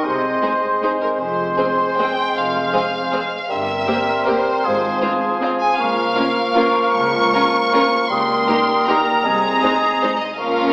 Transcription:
Already playing: violin section D#5
0.03 double bass section C2, cello section C3, bassoon G#3, clarinet C4, cor anglais C5, flute C6
0.42 viola section G#3 D#4, violin section G#4 C5
0.82 viola section G#3 D#4, violin section G#4 C5
1.02 violin section A#4
1.19 double bass section F1, cello section F2, bassoon G#3, clarinet C4, violin section C5, cor anglais C5, flute C6
1.58 viola section G#3 C4, violin section G#4 C5
1.98 viola section G#3 C4, violin section G#4 C5 G5
2.35 double bass section F1, cello section F2, violin section F5
2.73 viola section G#3 C4, violin section G#4 C5
3.12 viola section G#3 C4, violin section G#4 C5
3.49 double bass section G1, cello section G2, bassoon G3, clarinet C4, cor anglais A#4, violin section E5, flute C6
3.87 viola section A#3 C4, violin section G4 C5
4.26 viola section A#3 C4, violin section G4 C5
4.64 double bass section G#1, cello section G#2, bassoon F3, cor anglais G#4
5.02 viola section G#3 C4, violin section F4 C5
5.41 viola section G#3 C4, violin section F4 C5
5.61 violin section G#5
5.77 cello section C#2, double bass section C#2, bassoon F3, clarinet A#3, cor anglais A#4, violin section F5, flute C#6
6.15 viola section A#3 C#4, violin section F4 A#4
6.55 viola section A#3 C#4, violin section F4 A#4
6.95 cello section C#2, double bass section C#2, violin section C#6
7.33 viola section A#3 C#4, violin section F4 A#4
7.73 viola section A#3 C#4, violin section F4 A#4
8.10 double bass section C#2, cello section C#2, bassoon G3, clarinet A#3, cor anglais A#4, violin section C6, flute D#6
8.47 viola section A#3 D#4, violin section G4 A#4
8.87 viola section A#3 D#4, violin section G4 A#4 A#5
9.24 double bass section C2, cello section C2, bassoon G#3, clarinet C4, cor anglais G#4
9.62 viola section G#3 D#4, violin section G#4 C5
10.02 viola section G#3 D#4, violin section G#4 C5
10.22 violin section D#5
10.39 double bass section C#2, cello section C#2, bassoon F3, viola section A#3 C#4, clarinet C#4, violin section F4 A#4 F5, cor anglais A#4, flute C#6

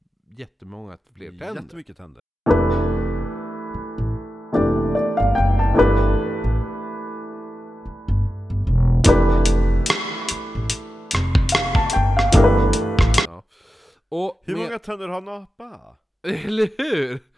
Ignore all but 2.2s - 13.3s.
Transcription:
2.46 upright piano E3 A3 D4 G4
2.50 upright bass F1, upright piano B4
3.74 muted upright bass stroke
3.98 upright bass A1
4.53 upright bass F1, upright piano E3 A3 D4 G4 D5
4.95 upright piano D5
5.17 upright bass G1, upright piano F5
5.35 upright bass F#1, upright piano G5
5.59 upright piano A5
5.74 upright piano E3 A3 D4 G4
5.79 upright bass G1, upright piano B4
6.44 upright bass A1
7.86 muted upright bass stroke
8.08 upright bass G1
8.50 upright bass G1
8.67 upright bass E1
9.04 upright bass F1, upright piano E3 A3 D4 G4, kick, closed hi-hat
9.09 upright piano B4
9.45 closed hi-hat
9.86 cross-stick, closed hi-hat
10.29 muted upright bass stroke, closed hi-hat
10.55 upright bass A1
10.70 closed hi-hat
11.11 upright bass F1, cross-stick, closed hi-hat
11.35 kick
11.49 upright piano F5, closed hi-hat
11.55 cross-stick
11.75 upright piano A5, kick
11.90 upright piano G5, closed hi-hat
11.96 upright bass G1
12.17 upright piano F5, cross-stick
12.32 upright bass G1, upright piano E3 A3 D4 G4, kick, closed hi-hat
12.37 upright piano A#4
12.44 upright piano B4
12.73 closed hi-hat
12.99 upright bass A1, kick, cross-stick
13.14 cross-stick, closed hi-hat

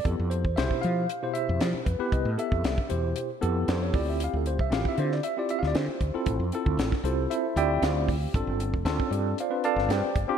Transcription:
0.05 fretless electric bass F2, tine electric piano B3 E4 G4 A4, kick, closed hi-hat
0.19 fretless electric bass F2
0.30 tine electric piano C5, closed hi-hat
0.45 fretless electric bass E2, kick
0.56 fretless electric bass C2, tine electric piano B2 E4 G4 C5 E5, snare, closed hi-hat
0.71 kick
0.82 fretless electric bass F3, tine electric piano F5, closed hi-hat
1.09 closed hi-hat
1.23 tine electric piano B2 E4 G4 C5
1.34 tine electric piano E5, closed hi-hat
1.49 fretless electric bass F2
1.60 fretless electric bass F3, snare, closed hi-hat
1.74 muted fretless electric bass stroke
1.85 fretless electric bass F2, tine electric piano B4, kick, closed hi-hat
1.99 tine electric piano B3 E4 G4 B4, muted fretless electric bass stroke
2.12 fretless electric bass C2, tine electric piano D#5, kick, closed hi-hat
2.25 fretless electric bass A2
2.37 tine electric piano B3 E4 G4 A4 E5, closed hi-hat
2.52 fretless electric bass F2, kick
2.64 fretless electric bass C2, snare, closed hi-hat
2.78 muted fretless electric bass stroke, kick
2.89 fretless electric bass E2, tine electric piano B2 E4 G4 C5, closed hi-hat
3.16 closed hi-hat
3.41 fretless electric bass F2, tine electric piano B3 E4 G4 A4, closed hi-hat
3.68 fretless electric bass F2, tine electric piano C5, snare, closed hi-hat
3.83 tine electric piano C#5
3.93 fretless electric bass D2, tine electric piano C4 E4 F4 G4 D5, kick, open hi-hat
4.09 tine electric piano E5
4.20 tine electric piano F5, closed hi-hat
4.33 fretless electric bass D2, tine electric piano A4
4.46 tine electric piano C5, closed hi-hat
4.59 fretless electric bass C2, tine electric piano E5, kick
4.71 fretless electric bass A1, tine electric piano C4 E4 F4 G4 F5, snare, closed hi-hat
4.85 tine electric piano E5, muted fretless electric bass stroke, kick
4.98 fretless electric bass D3, tine electric piano C5, closed hi-hat
5.12 tine electric piano D5, snare
5.23 tine electric piano E5, closed hi-hat
5.37 tine electric piano C4 E4 F4 G4 D5
5.49 tine electric piano E5, closed hi-hat
5.59 fretless electric bass D2, tine electric piano F5
5.63 tine electric piano D5, snare
5.75 fretless electric bass D3, tine electric piano C5, snare, closed hi-hat
5.88 muted fretless electric bass stroke
6.01 fretless electric bass D2, kick, closed hi-hat
6.14 tine electric piano C4 E4 F4 A4
6.26 fretless electric bass A1, kick, closed hi-hat
6.40 fretless electric bass F2
6.52 tine electric piano C4 E4 F4 A4, closed hi-hat
6.66 fretless electric bass D2, kick
6.77 fretless electric bass A1, snare, closed hi-hat
6.92 kick, snare
7.03 fretless electric bass C2, tine electric piano C4 E4 F4 G4 A4 C5, closed hi-hat
7.30 tine electric piano E4 A4 C5 E5, closed hi-hat
7.56 fretless electric bass D2, tine electric piano C4 E4 F4 G4 D5 E5 G5, closed hi-hat
7.82 fretless electric bass D2, tine electric piano F4 C5 D5 F5, snare, closed hi-hat
8.08 kick, open hi-hat
8.34 fretless electric bass G1, tine electric piano C4 D4 F4 A4, kick, closed hi-hat
8.47 fretless electric bass G1
8.60 closed hi-hat
8.74 fretless electric bass F1, kick
8.85 fretless electric bass D2, tine electric piano C4 D4 F4 A4, snare, closed hi-hat
9.00 kick
9.06 tine electric piano C#5
9.11 fretless electric bass G2, tine electric piano D4 G4 A4 D5, closed hi-hat
9.38 tine electric piano F4 C5 D5 F5, closed hi-hat
9.50 tine electric piano C4 D4 F4 B4
9.64 tine electric piano A4 D5 F5 A5, closed hi-hat
9.76 fretless electric bass G1, snare
9.89 fretless electric bass G2, tine electric piano G4 C5 D5 G5, snare, closed hi-hat
10.03 muted fretless electric bass stroke
10.16 fretless electric bass G1, kick, closed hi-hat
10.28 tine electric piano C4 D4 F4 G4, muted fretless electric bass stroke

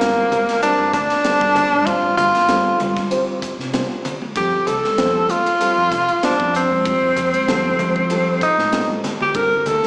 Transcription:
Already playing: tenor saxophone A#3
0.00 fingered electric bass G2, grand piano G3 C4 F4 C5, snare, hi-hat pedal, ride
0.32 hi-hat pedal, ride, high conga, low conga
0.49 snare, ride
0.62 grand piano G3 C4 F4 A#4, tenor saxophone D4, hi-hat pedal, ride
0.79 fingered electric bass G2
0.93 fingered electric bass D2, tenor saxophone D4, kick, snare, hi-hat pedal, ride
1.10 snare, ride
1.24 grand piano G3 C4 F4 A4, muted fingered electric bass stroke, snare, hi-hat pedal, ride
1.41 fingered electric bass G2, kick
1.55 hi-hat pedal, ride, low conga
1.72 fingered electric bass G2, high conga
1.86 grand piano G3 C4 F4 C5, tenor saxophone F4, kick, hi-hat pedal, ride
2.03 fingered electric bass G2
2.17 fingered electric bass G2, tenor saxophone F4, hi-hat pedal, ride, low conga
2.35 snare, ride, high conga
2.48 fingered electric bass G2, grand piano G3 C4 F4 A4, snare, hi-hat pedal, ride
2.80 fingered electric bass G3, hi-hat pedal, ride, high conga, low conga
2.97 kick, snare
3.10 grand piano G3 C4 F4 C5, hi-hat pedal, ride
3.42 kick, hi-hat pedal, ride
3.59 fingered electric bass C3, snare
3.72 grand piano G3 C4 F4 C5, snare, hi-hat pedal, ride
4.05 hi-hat pedal, ride, low conga
4.22 high conga
4.36 fingered electric bass F2, grand piano G3 C4 F4 A4, tenor saxophone G4, kick, hi-hat pedal, ride
4.67 fingered electric bass C2, tenor saxophone A4, hi-hat pedal, ride, low conga
4.84 snare, high conga
4.97 fingered electric bass F2, grand piano G3 C4 F4 C5, snare, hi-hat pedal, ride
5.29 tenor saxophone F4, hi-hat pedal, ride, high conga
5.46 ride
5.59 grand piano G3 C4 F4 A4, hi-hat pedal, ride
5.77 fingered electric bass F2
5.92 fingered electric bass C2, kick, snare, hi-hat pedal, ride
6.08 ride
6.22 grand piano G3 C4 F4 C5, tenor saxophone D4, muted fingered electric bass stroke, snare, hi-hat pedal, ride
6.39 fingered electric bass F2, kick
6.54 tenor saxophone C4, hi-hat pedal, ride
6.70 fingered electric bass F2, high conga
6.85 grand piano G3 C4 F4 C5, kick, hi-hat pedal, ride
7.01 fingered electric bass F2
7.16 fingered electric bass F2, hi-hat pedal, ride, low conga
7.33 ride, high conga
7.47 fingered electric bass F2, grand piano G3 C4 F4 A4, snare, hi-hat pedal, ride, low conga
7.79 fingered electric bass F3, hi-hat pedal, ride, high conga, low conga
7.96 kick
8.10 grand piano G3 C4 F4 A4, hi-hat pedal, ride
8.41 tenor saxophone D#4, kick, hi-hat pedal, ride
8.58 fingered electric bass A2, snare, high conga
8.72 grand piano G3 C4 F4 A4, snare, hi-hat pedal, ride, high conga
8.90 high conga
9.04 snare, hi-hat pedal, ride, low conga
9.21 tenor saxophone G4, low conga
9.34 fingered electric bass G2, grand piano G3 C4 F4 A4, tenor saxophone A#4, kick, hi-hat pedal, ride
9.57 tenor saxophone A#4
9.66 fingered electric bass D2, tenor saxophone A4, hi-hat pedal, ride, low conga
9.83 snare

